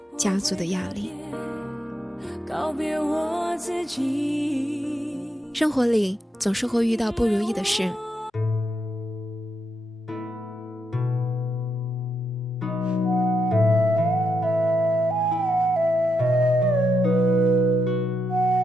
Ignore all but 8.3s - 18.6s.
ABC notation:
X:1
M:3/4
L:1/16
Q:1/4=70
K:Bdor
V:1 name="Flute"
z12 | z8 z2 f2 | e2 f2 e3 g f2 e2 | ^d2 c2 B4- B z f2 |]
V:2 name="Harp"
A,,8 [A,B,E]4 | B,,8 [F,B,^D]4 | A,,2 E,2 B,4 E4 | B,,2 F,2 ^D4 F4 |]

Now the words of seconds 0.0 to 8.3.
家族的压力？告别我自己。生活里总是会遇到不如意的事，